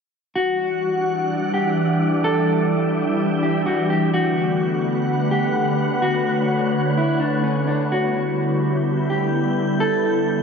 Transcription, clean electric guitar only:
0.35 1.50 F#4 loud
1.54 2.21 G4 medium
2.24 3.38 A4 loud
3.43 3.65 G4 medium
3.66 3.89 F#4 medium
3.90 4.12 G4 medium
4.14 5.28 F#4 loud
5.31 5.98 G4 loud
6.02 6.93 F#4 loud
6.97 7.20 E4 medium
7.20 7.43 D4 medium
7.44 7.66 C#4 medium
7.68 7.90 D4 medium
7.92 9.06 F#4 loud
9.10 9.77 G4 medium
9.80 10.43 A4 loud

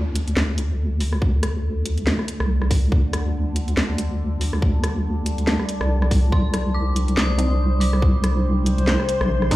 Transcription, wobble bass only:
0.00 0.35 D2 loud
0.36 2.17 D2 loud
2.40 2.91 C2 medium
2.92 3.76 D2 medium
3.77 5.58 D2 loud
5.81 6.31 C2 medium
6.32 7.16 C2 medium
7.17 8.98 C2 loud
9.21 9.56 A#1 medium

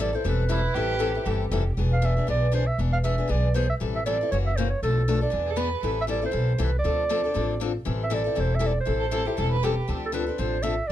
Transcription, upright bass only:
0.00 0.14 A1 medium
0.25 0.65 E1 medium
0.75 1.16 A1 medium
1.26 1.48 G1 medium
1.51 1.73 F1 medium
1.77 2.18 E1 medium
2.28 2.68 B1 medium
2.78 3.19 E1 medium
3.30 3.70 B1 medium
3.81 4.21 A1 medium
4.32 4.72 F#1 medium
4.82 5.23 B1 medium
5.33 5.74 E2 medium
5.83 6.24 A1 medium
6.34 6.56 B1 medium
6.59 6.81 C2 medium
6.84 7.25 D2 medium
7.36 7.76 A1 medium
7.86 8.27 A1 medium
8.38 8.78 E1 medium
8.87 9.28 A1 medium
9.38 9.78 E1 medium
9.88 10.28 D2 medium
10.39 10.79 A1 medium

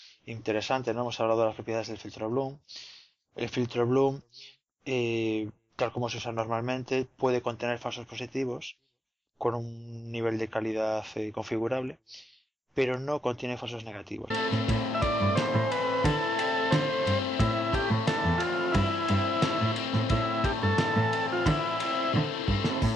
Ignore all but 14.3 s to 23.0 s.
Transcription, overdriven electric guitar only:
14.30 14.69 A2 medium
14.30 15.37 E3 medium
14.30 15.03 A3 medium
14.30 16.04 E4 medium
14.35 15.70 C4 medium
14.69 17.38 A2 medium
15.03 16.72 A3 medium
15.37 18.06 E3 medium
15.71 16.38 C4 medium
16.04 18.73 E4 medium
16.38 17.04 C4 medium
16.72 17.72 A3 medium
17.05 18.39 C4 medium
17.38 20.10 A2 medium
17.72 19.42 A3 medium
18.06 20.79 E3 medium
18.39 19.08 C4 medium
18.74 20.44 E4 medium
19.08 19.75 C4 medium
19.43 20.43 A3 medium
19.76 21.12 C4 medium
20.10 21.80 A2 medium
20.44 22.13 A3 medium
20.79 22.49 E3 medium
21.13 21.79 C4 medium
21.47 22.83 E4 medium
21.80 22.47 C4 medium
22.14 22.82 A3 medium
22.48 22.82 C4 medium
22.83 22.96 A2 medium

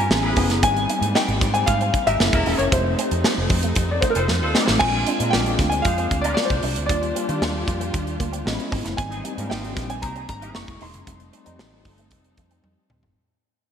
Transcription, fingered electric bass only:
0.10 0.32 A1 loud
0.37 0.63 F#1 loud
0.63 0.85 G#1 loud
1.01 1.13 G#2 loud
1.28 1.39 G#1 loud
1.42 1.64 G#2 loud
1.68 1.90 G#2 loud
2.07 2.18 G#1 medium
2.21 2.31 F#1 loud
2.34 2.44 E1 medium
2.47 2.57 E1 medium
2.59 2.70 F#1 medium
2.72 2.94 F1 loud
3.12 3.22 F2 medium
3.38 3.49 F1 loud
3.50 3.72 F2 medium
3.76 3.98 F2 loud
4.16 4.27 F1 loud
4.29 4.41 F2 medium
4.41 4.52 D#2 medium
4.69 4.79 A1 medium
4.81 5.03 A#1 loud
5.20 5.31 A#2 medium
5.34 5.56 A#1 medium
5.59 5.81 D2 medium
5.85 6.07 F2 loud
6.11 6.33 D2 loud
6.51 6.61 C2 medium
6.64 6.74 C2 loud
6.77 6.90 D2 medium
6.90 7.12 D#2 loud
7.29 7.40 D#3 medium
7.42 7.64 D#2 loud
7.68 7.90 F2 medium
7.94 8.16 D#2 medium
8.20 8.42 D2 medium
8.46 8.57 A1 loud
8.72 8.83 G#1 loud
8.86 8.96 F#1 medium
8.99 9.20 G#1 loud
9.38 9.48 G#2 medium
9.51 9.73 G#1 medium
9.77 10.03 A#1 medium
10.03 10.25 C2 loud
10.29 10.51 G#1 medium
10.56 10.66 F#1 loud
10.68 10.79 F#1 medium
10.82 10.94 E1 medium
10.94 11.05 F#1 medium
11.08 11.29 F1 loud
11.47 11.57 F2 loud
11.85 12.12 G1 medium
12.12 12.34 F1 loud
12.38 12.60 F2 medium
12.64 12.75 F2 medium
12.90 13.01 D2 medium
13.03 13.14 G1 medium

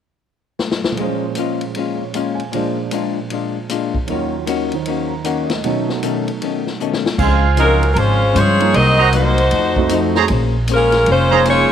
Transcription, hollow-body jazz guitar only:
0.98 1.24 A#2 soft
0.98 1.24 G#3 soft
0.98 1.25 C#4 soft
0.98 1.26 F4 medium
1.37 1.63 A#2 medium
1.37 1.64 G#3 medium
1.37 1.64 C#4 medium
1.37 1.64 F4 medium
1.76 2.02 A#2 soft
1.76 2.03 G#3 soft
1.76 2.03 C#4 medium
1.76 2.04 F4 soft
2.14 2.41 A#2 medium
2.14 2.41 G#3 medium
2.14 2.41 C#4 medium
2.14 2.42 F4 medium
2.52 2.79 A#2 soft
2.52 2.80 G#3 medium
2.52 2.80 D4 medium
2.52 2.81 F4 medium
2.92 3.18 A#2 medium
2.92 3.18 G#3 medium
2.92 3.19 D4 medium
2.92 3.19 F4 medium
3.31 3.57 A#2 soft
3.31 3.58 G#3 soft
3.31 3.58 D4 soft
3.31 3.59 F4 soft
3.70 3.96 A#2 medium
3.70 3.96 G#3 medium
3.70 3.97 D4 medium
3.70 3.97 F4 medium
4.09 4.35 D#3 soft
4.09 4.36 A#3 soft
4.09 4.36 C#4 soft
4.09 4.36 F#4 medium
4.46 4.73 D#3 medium
4.46 4.74 A#3 medium
4.46 4.74 C#4 medium
4.46 4.74 F#4 medium
4.87 5.13 D#3 soft
4.87 5.13 A#3 soft
4.87 5.14 C#4 soft
4.87 5.14 F#4 soft
5.25 5.51 D#3 medium
5.25 5.51 A#3 medium
5.25 5.52 C#4 medium
5.25 5.52 F#4 medium
5.63 5.90 B2 soft
5.63 5.90 D#3 soft
5.63 5.91 A3 soft
5.63 5.91 C#4 medium
6.03 6.29 B2 medium
6.03 6.29 D#3 medium
6.03 6.30 A3 medium
6.03 6.30 C#4 medium
6.41 6.68 B2 soft
6.41 6.68 D#3 soft
6.41 6.69 A3 soft
6.41 6.69 C#4 soft
6.80 7.06 B2 medium
6.80 7.07 D#3 medium
6.80 7.07 A3 medium
6.80 7.08 C#4 medium
7.18 7.45 C#3 soft
7.18 7.46 F3 medium
7.18 7.46 G#3 medium
7.18 7.47 C4 medium
7.56 7.83 C#3 medium
7.56 7.84 F3 medium
7.56 7.84 G#3 medium
7.56 7.85 C4 medium
7.95 8.22 C#3 soft
7.95 8.23 F3 soft
7.95 8.23 G#3 medium
7.95 8.24 C4 soft
8.33 8.61 C#3 medium
8.33 8.61 F3 medium
8.33 8.62 G#3 medium
8.33 8.62 C4 medium
8.74 9.00 C3 soft
8.74 9.01 F#3 soft
8.74 9.01 A#3 medium
8.74 9.02 D#4 soft
9.12 9.39 C3 medium
9.12 9.39 F#3 medium
9.12 9.39 A#3 medium
9.12 9.40 D#4 medium
9.52 9.78 F3 soft
9.52 9.79 A3 soft
9.52 9.79 D#4 soft
9.52 9.80 F#4 soft
9.90 10.16 F3 medium
9.90 10.17 A3 medium
9.90 10.17 D#4 medium
9.90 10.17 F#4 medium
10.29 10.55 A#3 medium
10.29 10.56 C#4 medium
10.29 10.57 G#4 medium
10.29 10.57 C5 medium
10.69 10.95 A#3 medium
10.69 10.95 C#4 medium
10.69 10.96 G#4 medium
10.69 10.96 C5 medium
11.08 11.34 A#3 soft
11.08 11.34 C#4 soft
11.08 11.35 G#4 soft
11.08 11.35 C5 soft
11.46 11.72 A#3 soft
11.46 11.72 C#4 medium
11.46 11.72 G#4 medium
11.46 11.72 C5 medium

